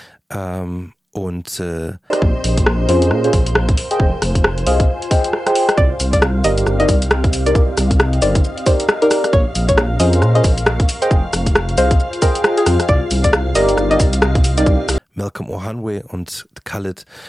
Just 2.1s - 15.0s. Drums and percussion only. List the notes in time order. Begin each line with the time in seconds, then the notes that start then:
2.13 cross-stick, closed hi-hat
2.22 kick
2.44 open hi-hat
2.57 kick, closed hi-hat
2.66 cross-stick
2.89 open hi-hat
3.02 closed hi-hat
3.11 cross-stick
3.24 closed hi-hat
3.33 kick, open hi-hat
3.46 closed hi-hat
3.55 cross-stick
3.69 kick, closed hi-hat
3.78 open hi-hat
3.91 closed hi-hat
4.00 kick
4.22 cross-stick, open hi-hat
4.35 kick, closed hi-hat
4.44 cross-stick
4.58 closed hi-hat
4.67 open hi-hat
4.80 kick, closed hi-hat
5.02 closed hi-hat
5.11 kick, open hi-hat
5.24 closed hi-hat
5.33 cross-stick
5.47 cross-stick, closed hi-hat
5.55 open hi-hat
5.69 cross-stick, closed hi-hat
5.78 kick, shaker
6.00 open hi-hat, shaker
6.13 kick, closed hi-hat, shaker
6.22 cross-stick, shaker
6.44 open hi-hat, shaker
6.58 closed hi-hat, shaker
6.67 cross-stick, shaker
6.80 closed hi-hat
6.89 kick, open hi-hat, shaker
7.02 closed hi-hat, shaker
7.11 cross-stick, shaker
7.24 kick, closed hi-hat
7.33 open hi-hat, shaker
7.47 closed hi-hat, shaker
7.55 kick, shaker
7.78 cross-stick, open hi-hat, shaker
7.91 kick, closed hi-hat, shaker
8.00 cross-stick, shaker
8.13 closed hi-hat
8.22 open hi-hat, shaker
8.35 kick, closed hi-hat, shaker
8.44 shaker
8.58 closed hi-hat
8.66 kick, open hi-hat, shaker
8.80 closed hi-hat, shaker
8.89 cross-stick, shaker
9.02 closed hi-hat
9.11 cross-stick, open hi-hat, shaker
9.24 cross-stick, closed hi-hat, shaker
9.33 kick, shaker
9.55 open hi-hat, shaker
9.69 kick, closed hi-hat, shaker
9.78 cross-stick, shaker
10.00 open hi-hat, shaker
10.13 closed hi-hat, shaker
10.22 cross-stick, shaker
10.35 closed hi-hat
10.44 kick, open hi-hat, shaker
10.58 closed hi-hat, shaker
10.66 cross-stick, shaker
10.80 kick, closed hi-hat
10.89 open hi-hat, shaker
11.02 closed hi-hat, shaker
11.11 kick, shaker
11.33 cross-stick, open hi-hat, shaker
11.46 kick, closed hi-hat, shaker
11.55 cross-stick, shaker
11.69 closed hi-hat
11.78 open hi-hat, shaker
11.91 kick, closed hi-hat, shaker
12.00 shaker
12.13 closed hi-hat
12.22 kick, open hi-hat, shaker
12.35 closed hi-hat, shaker
12.44 cross-stick, shaker
12.57 closed hi-hat
12.66 cross-stick, open hi-hat, shaker
12.80 cross-stick, closed hi-hat, shaker
12.89 kick, shaker
13.11 open hi-hat, shaker
13.24 kick, closed hi-hat, shaker
13.33 cross-stick, shaker
13.55 open hi-hat, shaker
13.69 closed hi-hat, shaker
13.78 cross-stick, shaker
13.91 closed hi-hat
14.00 kick, open hi-hat, shaker
14.13 closed hi-hat, shaker
14.22 cross-stick, shaker
14.35 kick, closed hi-hat
14.44 open hi-hat, shaker
14.58 closed hi-hat, shaker
14.66 kick, shaker
14.89 cross-stick, open hi-hat, shaker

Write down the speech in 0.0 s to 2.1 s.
Ähm, und äh,